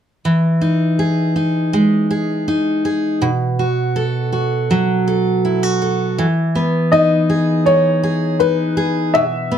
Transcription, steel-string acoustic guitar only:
0.25 3.62 E3 medium
0.61 1.35 D#4 soft
0.99 2.09 G#4 soft
1.36 2.47 D#4 soft
1.73 3.29 G#3 medium
2.11 2.84 G#4 medium
2.48 3.29 D#4 medium
2.85 3.29 G#4 medium
3.22 6.18 B2 medium
3.59 4.31 F#4 soft
3.96 5.06 A4 medium
4.32 5.44 F#4 soft
4.71 6.26 F#3 medium
5.08 5.81 A4 medium
5.45 5.63 E4 medium
5.63 6.26 F#4 soft
5.82 6.26 A4 medium
6.18 9.58 E3 medium
6.55 9.51 B3 soft
6.92 7.65 D#4 soft
7.30 8.02 G#4 medium
7.66 8.39 D#4 medium
8.03 8.76 G#4 medium
8.40 9.22 D#4 medium
8.77 9.22 G#4 medium
9.15 9.58 B2 medium
9.51 9.58 B3 soft

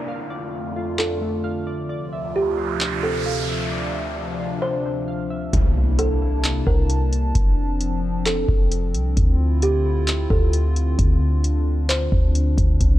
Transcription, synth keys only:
0.08 1.43 F5 medium
0.30 1.66 D5 medium
0.76 1.90 F4 medium
0.99 1.90 D4 medium
1.21 1.90 A3 medium
1.44 1.90 F5 loud
1.67 1.88 D5 medium
1.89 3.26 D5 medium
2.13 3.47 E5 medium
2.58 3.94 F4 medium
2.80 4.17 D4 medium
3.04 4.40 C4 medium
3.26 4.62 F5 medium
3.49 3.94 E5 medium
3.72 5.08 D5 loud
3.95 5.29 E5 medium
4.40 5.53 F4 medium
4.62 5.53 D4 medium
4.85 5.53 C4 medium
5.08 5.53 F5 medium
5.30 5.53 E5 medium

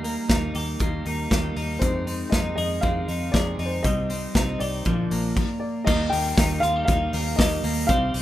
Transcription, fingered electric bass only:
0.00 0.16 D#2 medium
0.29 0.50 D#2 medium
0.55 0.76 D#2 medium
0.80 1.01 D#2 medium
1.05 1.26 D#2 medium
1.31 1.52 D#2 medium
1.56 1.77 D#2 medium
1.82 2.23 F2 medium
2.32 2.53 F2 medium
2.57 2.78 F2 medium
2.83 3.04 F2 loud
3.08 3.29 F2 loud
3.34 3.55 F2 medium
3.59 3.80 F2 medium
3.84 4.26 C2 medium
4.35 4.56 C2 medium
4.61 4.81 C2 medium
4.86 5.07 A#1 medium
5.11 5.32 A#1 medium
5.87 6.08 D#2 loud
6.12 6.33 D#2 medium
6.37 6.58 D#2 loud
6.63 6.83 D#2 medium
6.88 7.09 D#2 loud
7.13 7.34 D#2 loud
7.39 7.59 D#2 medium
7.64 7.84 D#2 loud
7.89 8.10 C2 loud
8.14 8.22 C2 medium

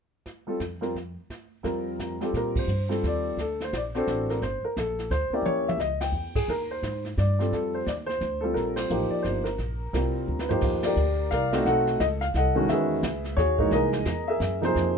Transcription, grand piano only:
0.47 0.59 G3 soft
0.47 0.59 C4 soft
0.47 0.59 F4 soft
0.47 0.60 A4 medium
0.81 0.93 G3 soft
0.81 0.93 C4 soft
0.81 0.94 F4 soft
0.81 0.94 A#4 medium
1.63 2.16 G3 medium
1.63 2.16 C4 soft
1.63 2.16 F4 soft
1.63 2.16 A#4 medium
2.21 2.66 G3 medium
2.21 2.66 C4 medium
2.21 2.66 F4 soft
2.21 2.66 G4 medium
2.21 2.29 A4 medium
2.37 2.55 A#4 medium
2.59 2.89 C5 medium
2.89 3.34 G3 medium
2.89 3.35 C4 medium
2.89 3.34 F4 medium
2.89 3.35 A4 medium
3.07 3.40 D5 medium
3.40 3.60 A4 medium
3.64 3.74 C5 medium
3.76 3.81 D5 medium
3.95 4.39 C4 medium
3.95 4.39 D4 medium
3.95 4.39 F#4 medium
3.95 4.40 A4 medium
3.95 4.28 C5 medium
4.30 4.41 A#4 medium
4.42 4.62 C5 medium
4.64 4.76 A#4 medium
4.78 5.09 A4 medium
5.11 5.32 C5 medium
5.33 5.77 A#3 medium
5.33 5.77 C#4 medium
5.33 5.78 E4 soft
5.33 5.78 G4 medium
5.33 5.44 D5 medium
5.45 5.69 C#5 medium
5.68 5.79 E5 medium
5.80 6.02 D#5 medium
6.01 6.36 G5 medium
6.36 6.49 G#4 medium
6.50 6.71 A#4 medium
6.71 7.03 C5 medium
7.18 7.53 D5 medium
7.39 7.84 G3 medium
7.39 7.84 C4 medium
7.39 7.84 F4 soft
7.39 7.51 A4 medium
7.53 7.76 A4 medium
7.74 7.85 C5 medium
7.86 7.91 D5 medium
8.06 8.43 C5 medium
8.41 8.88 G3 medium
8.41 8.88 C4 medium
8.41 8.88 F4 medium
8.41 8.43 A4 medium
8.41 8.88 A4 medium
8.54 8.75 A#4 medium
8.76 9.09 C5 medium
8.90 9.42 F3 medium
8.90 9.42 A#3 medium
8.90 9.42 D#4 medium
8.90 9.43 G4 medium
9.10 9.24 D5 medium
9.22 9.46 C5 medium
9.44 9.93 A#4 medium
9.93 10.45 G3 medium
9.93 10.45 C4 medium
9.93 10.45 F4 medium
9.93 10.45 A#4 medium
10.40 10.49 B4 medium
10.49 10.94 F3 medium
10.49 10.95 A#3 medium
10.49 10.95 D#4 medium
10.49 10.84 G4 medium
10.49 10.85 C5 medium
10.84 11.29 G4 medium
10.84 11.29 A#4 medium
10.84 11.32 D5 medium
11.31 11.64 A#4 medium
11.31 11.64 D5 medium
11.31 11.66 F5 medium
11.52 11.97 A3 medium
11.52 11.97 C4 medium
11.52 11.97 D#4 medium
11.52 11.98 F#4 medium
11.66 12.19 A4 medium
11.66 11.99 D#5 medium
11.66 11.98 F#5 loud
12.00 12.05 D#5 medium
12.21 12.26 F5 medium
12.36 12.68 A4 medium
12.36 12.68 D#5 medium
12.36 12.71 F#5 medium
12.55 13.00 D#3 medium
12.55 13.00 G#3 medium
12.55 13.00 C#4 medium
12.55 13.01 F#4 medium
12.69 13.35 G#4 medium
12.69 13.35 B4 medium
12.69 13.34 E5 medium
13.37 13.70 F#4 medium
13.37 13.70 G#4 medium
13.37 13.72 C#5 medium
13.59 14.03 E3 medium
13.59 14.03 G#3 medium
13.59 14.04 A#3 medium
13.59 14.04 D#4 medium
13.72 14.25 G#4 medium
13.72 14.25 A#4 medium
13.72 14.30 D#5 medium
14.28 14.65 G#4 medium
14.28 14.73 A#4 medium
14.28 14.60 E5 medium
14.61 14.97 C3 medium
14.61 14.97 F3 medium
14.61 14.97 A#3 medium
14.61 14.65 D#4 medium
14.61 14.95 C5 medium
14.66 14.97 D#4 medium
14.66 14.97 G#4 medium

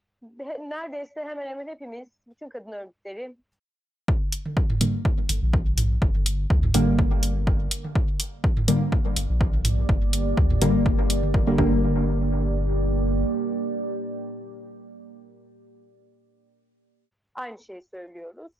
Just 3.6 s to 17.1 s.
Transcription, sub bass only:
5.29 5.39 G1 loud
5.42 5.97 A#1 loud
6.02 6.46 G1 loud
6.50 6.69 D2 loud
6.74 7.67 G1 medium
9.16 9.26 G1 loud
9.29 9.84 A#1 loud
9.89 10.33 G1 loud
10.37 10.56 D2 loud
10.62 11.54 G1 medium
11.58 13.24 G1 loud

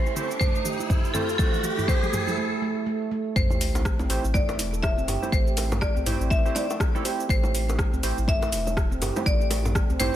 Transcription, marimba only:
0.00 0.38 C5 loud
0.40 1.10 C5 loud
1.14 1.25 A4 medium
1.38 1.84 A4 loud
1.88 2.34 C5 loud
3.36 4.37 C5 loud
4.34 4.85 D5 loud
4.83 5.34 E5 loud
5.32 5.83 C5 loud
5.81 6.32 D5 loud
6.30 6.56 E5 loud
6.55 7.01 D5 medium
7.30 8.31 C5 loud
8.29 9.23 E5 loud
9.26 10.02 D5 loud
10.00 10.15 C5 medium

